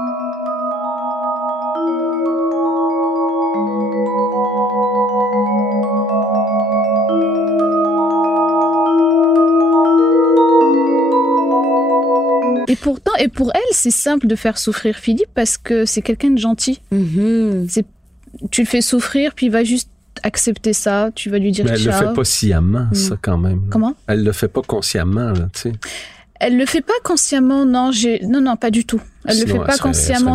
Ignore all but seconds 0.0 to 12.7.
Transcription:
Already playing: B3
0.07 D#5
0.20 E5
0.33 D#5
0.46 D#6
0.59 D#5
0.71 G#5
0.84 A#5
0.98 G#5
1.11 D#5
1.23 D#6
1.36 D#5
1.49 G#5
1.62 D#5
1.75 E4
1.87 C#5
1.99 D#5
2.13 C#5
2.26 C#6
2.39 C#5
2.52 G#5
2.65 A#5
2.77 G#5
2.90 C#5
3.03 C#6
3.16 C#5
3.29 G#5
3.42 C#5
3.54 G#3
3.67 B4
3.80 C#5
3.92 B4
4.06 B5
4.18 B4
4.32 F#5
4.45 G#5
4.57 F#5
4.70 B4
4.83 B5
4.95 B4
5.09 F#5
5.21 B4
5.33 G#3
5.46 C#5
5.59 D#5
5.72 C#5
5.83 C#6
5.97 C#5
6.09 E5
6.22 F#5
6.35 E5
6.47 C#5
6.60 C#6
6.72 C#5
6.84 E5
6.96 C#5
7.09 E4
7.22 D#5
7.35 E5
7.48 D#5
7.59 D#6
7.72 D#5
7.85 G#5
7.98 A#5
8.11 G#5
8.24 D#5
8.36 D#6
8.49 D#5
8.62 G#5
8.73 D#5
8.86 E4
8.98 D#5
9.11 E5
9.23 D#5
9.36 D#6
9.48 D#5
9.60 G#5
9.73 A#5
9.85 E4
9.98 A#4
10.12 B4
10.24 A#4
10.37 A#5
10.49 A#4
10.61 C#4
10.74 B4
10.87 C#5
10.99 B4
11.12 B5
11.25 B4
11.37 E5
11.51 F#5
11.64 E5
11.77 B4
11.90 B5
12.03 B4
12.16 E5
12.29 B4
12.42 B3
12.56 G#4

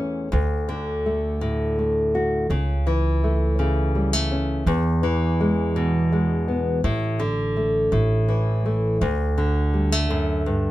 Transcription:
Already playing: E2 E3 A3 C#4
0.32 D2
0.69 D3
1.06 A3
1.41 A2
1.79 A3
2.15 F#4
2.50 C#2 C#3
2.87 E3
3.24 A3
3.59 C#3
3.95 G3
4.13 A3
4.32 C#4
4.66 E2
5.03 E3
5.40 G#3
5.76 B2
6.12 G#3
6.48 B3
6.84 A1 A2
7.20 D3
7.57 A3
7.92 A1 A2
8.29 E3
8.66 A3
9.01 D2
9.38 D3
9.74 G3
9.92 A3
10.10 F#2
10.46 G2

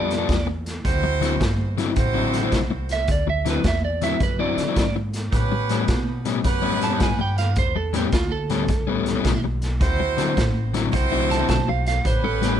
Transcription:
Already playing: F2 G3 B3 F4 A4 D5
0.11 snare, closed hi-hat
0.18 G3 B3 F4 A4
0.29 E2, kick, snare, closed hi-hat
0.47 muted overdriven electric guitar stroke
0.66 snare, closed hi-hat
0.84 D2 C4 E4 F#4 C5, kick, snare, closed hi-hat
1.03 muted overdriven electric guitar stroke
1.21 D3 F#3 C4 E4, snare, closed hi-hat
1.40 G1, muted overdriven electric guitar stroke, kick, snare, closed hi-hat
1.78 D3 F#3 C4 E4, snare, closed hi-hat
1.96 A1 C4 E4 F#4 C5, muted overdriven electric guitar stroke, kick, snare, closed hi-hat
2.14 D3 F#3 C4 E4
2.34 snare, closed hi-hat
2.43 D3 F#3 C4 E4
2.52 C2, kick, snare, closed hi-hat
2.70 muted overdriven electric guitar stroke
2.89 E5, snare, closed hi-hat
3.08 D2 D5, kick, snare, closed hi-hat
3.27 E5, muted overdriven electric guitar stroke
3.45 D3 F#3 C4 E4, snare, closed hi-hat
3.50 B4
3.64 E2 E5, muted overdriven electric guitar stroke, kick, snare, closed hi-hat
3.85 D5
4.02 D3 F#3 C4 E4 E5, snare, closed hi-hat
4.20 F#2 B4, muted overdriven electric guitar stroke, kick, snare, closed hi-hat
4.39 D3 F#3 C4 E4 D5
4.57 muted upright bass stroke, snare, closed hi-hat
4.68 D3 F#3 C4 E4
4.76 G#2, kick, snare, closed hi-hat
4.96 muted overdriven electric guitar stroke
5.14 snare, closed hi-hat
5.31 A2 B3 C#4 G4 B4, kick, snare, closed hi-hat
5.52 muted overdriven electric guitar stroke
5.69 A2 G3 B3 C#4, snare, closed hi-hat
5.88 B2, muted overdriven electric guitar stroke, kick, snare, closed hi-hat
6.25 A2 G3 B3 C#4, snare, closed hi-hat
6.44 F#2 B3 C#4 G4 B4, muted overdriven electric guitar stroke, kick, snare, closed hi-hat
6.62 A2 G3 B3 C#4
6.81 A5, snare, closed hi-hat
6.90 A2 G3 B3 C#4
7.00 G2 G#5, kick, snare, closed hi-hat
7.19 G5, muted overdriven electric guitar stroke
7.38 F5, snare, closed hi-hat
7.56 E2 C5, kick, snare, closed hi-hat
7.76 A4, muted overdriven electric guitar stroke
7.93 A2 G3 B3 C#4 G4, snare, closed hi-hat
8.12 D2 F4, muted overdriven electric guitar stroke, kick, snare, closed hi-hat
8.32 A4
8.50 A2 G3 B3 C#4, snare, closed hi-hat
8.68 C#2, muted overdriven electric guitar stroke, kick, snare, closed hi-hat
8.87 A2 G3 B3 C#4
9.06 snare, closed hi-hat
9.15 A2 G3 B3 C#4
9.25 B1, kick, snare, closed hi-hat
9.44 muted overdriven electric guitar stroke
9.62 snare, closed hi-hat
9.80 D2 C4 E4 F#4 C5, kick, snare, closed hi-hat
10.00 muted overdriven electric guitar stroke
10.17 D3 F#3 C4 E4, snare, closed hi-hat
10.37 A1, muted overdriven electric guitar stroke, kick, snare, closed hi-hat
10.74 D3 F#3 C4 E4, snare, closed hi-hat
10.92 C2 C4 E4 F#4 C5, muted overdriven electric guitar stroke, kick, snare, closed hi-hat
11.12 D3 F#3 C4 E4
11.31 A5, snare, closed hi-hat
11.39 D3 F#3 C4 E4
11.49 B1 A5, kick, snare, closed hi-hat
11.68 F5, muted overdriven electric guitar stroke
11.86 F5, snare, closed hi-hat
12.05 A1 B3 C#4 G4 B4 C5, kick, snare, closed hi-hat
12.24 A4, muted overdriven electric guitar stroke
12.42 A2 G3 B3 C#4 G4, snare, closed hi-hat

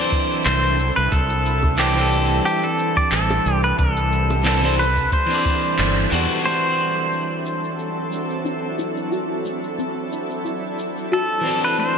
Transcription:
Already playing: E3 F#3 C4 D4 E4 A4 D5
0.00 D4 C5
0.12 kick, cabasa
0.31 cabasa
0.45 C2 C5, clap, closed hi-hat, cabasa
0.64 closed hi-hat
0.79 G3, cabasa
0.96 C2 B4, closed hi-hat, cabasa
1.12 C2 A4, kick, closed hi-hat, cabasa
1.30 closed hi-hat
1.46 cabasa
1.63 kick, high bongo, cabasa
1.77 E3 C4 D4 G4 A4, clap, closed hi-hat, cabasa
1.93 E3 C4, closed hi-hat
1.99 D4 A4
2.12 cabasa
2.30 closed hi-hat, cabasa
2.45 G4, closed hi-hat, cabasa
2.63 A4, closed hi-hat
2.79 cabasa
2.97 D5, kick, cabasa
3.12 A1 A4, clap, closed hi-hat, cabasa
3.30 closed hi-hat, high bongo
3.46 C2, cabasa
3.64 B4, closed hi-hat, cabasa
3.79 C2 A4, kick, closed hi-hat, cabasa
3.97 closed hi-hat, cabasa
4.12 cabasa
4.30 closed hi-hat, high bongo, cabasa
4.43 E3 C4 D4 A4, clap, closed hi-hat, cabasa
4.61 E3 C4 D4 C5, closed hi-hat, cabasa
4.79 B4, high bongo, cabasa
4.97 kick, closed hi-hat, cabasa
5.12 C5, kick, closed hi-hat, cabasa
5.26 E3 C4
5.30 D4 D5, closed hi-hat
5.45 kick, cabasa
5.64 closed hi-hat, cabasa
5.79 G1, clap, closed hi-hat, cabasa
5.97 closed hi-hat, cabasa
6.10 E2 E3 C4 D4 F#4, cabasa
6.30 closed hi-hat, cabasa
6.42 E3 F#3 A3 C4 D4 E4 A4 C5
6.46 D4 F#4, cabasa
6.79 cabasa
6.97 cabasa
7.12 C4, cabasa
7.46 cabasa
7.64 cabasa
7.79 cabasa
8.12 cabasa
8.30 cabasa
8.45 D4, cabasa
8.78 E4, cabasa
8.97 cabasa
9.11 F#4, cabasa
9.45 A3, cabasa
9.64 cabasa
9.78 C4, cabasa
10.12 D4, cabasa
10.30 cabasa
10.45 E4, cabasa
10.79 cabasa
10.97 cabasa
11.12 F#4 A4, cabasa
11.41 E3 C4
11.45 G3 D4 A4, cabasa
11.64 B4, cabasa
11.78 A3 C5, cabasa

